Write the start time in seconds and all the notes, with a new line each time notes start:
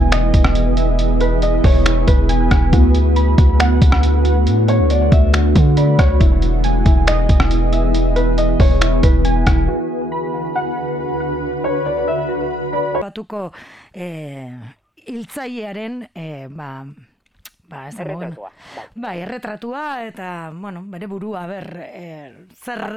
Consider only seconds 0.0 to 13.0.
Already playing: E1 E3 B3 E4 G#4 G#5
0.12 D#5, finger snap, closed hi-hat
0.34 E1, kick, closed hi-hat
0.44 cross-stick
0.55 closed hi-hat
0.77 E5, closed hi-hat
0.99 closed hi-hat
1.21 B4, closed hi-hat
1.42 D#5, closed hi-hat
1.64 E1 C#5, kick, open hi-hat
1.86 E4, finger snap, closed hi-hat
2.07 E1 B4, kick, closed hi-hat
2.29 G#5, closed hi-hat
2.51 E1, kick, cross-stick, closed hi-hat
2.73 D2 D3 A3 F#4, kick, closed hi-hat
2.95 closed hi-hat
3.16 B5, closed hi-hat
3.38 D2 F#4, kick, closed hi-hat
3.60 F#5, finger snap, closed hi-hat
3.82 D2, kick, closed hi-hat
3.92 cross-stick
4.03 closed hi-hat
4.25 F#5, closed hi-hat
4.47 A2, closed hi-hat
4.68 C#5, closed hi-hat
4.79 D2
4.90 D5, closed hi-hat
5.12 D2 E5, kick, closed hi-hat
5.33 F#4, finger snap, closed hi-hat
5.56 D3, kick, closed hi-hat
5.77 D5 B5, closed hi-hat
5.99 D2 C#5, kick, cross-stick, closed hi-hat
6.20 E1 E3 B3 E4 G#4, kick, closed hi-hat
6.42 closed hi-hat
6.64 G#5, closed hi-hat
6.86 E1 E4, kick, closed hi-hat
7.07 D#5, finger snap, closed hi-hat
7.29 E1, kick, closed hi-hat
7.40 cross-stick
7.51 closed hi-hat
7.73 E5, closed hi-hat
7.95 closed hi-hat
8.16 B4, closed hi-hat
8.38 D#5, closed hi-hat
8.60 E1 C#5, kick, open hi-hat
8.81 E4, finger snap, closed hi-hat
9.03 E1 B4, kick, closed hi-hat
9.25 G#5, closed hi-hat
9.47 E1, kick, cross-stick, closed hi-hat
9.68 D2 D3 F#4 B4
10.12 B5
10.34 F#4
10.55 F#5
11.20 F#5
11.64 C#5
11.86 D5
12.08 E5
12.29 F#4
12.73 D5 B5
12.95 C#5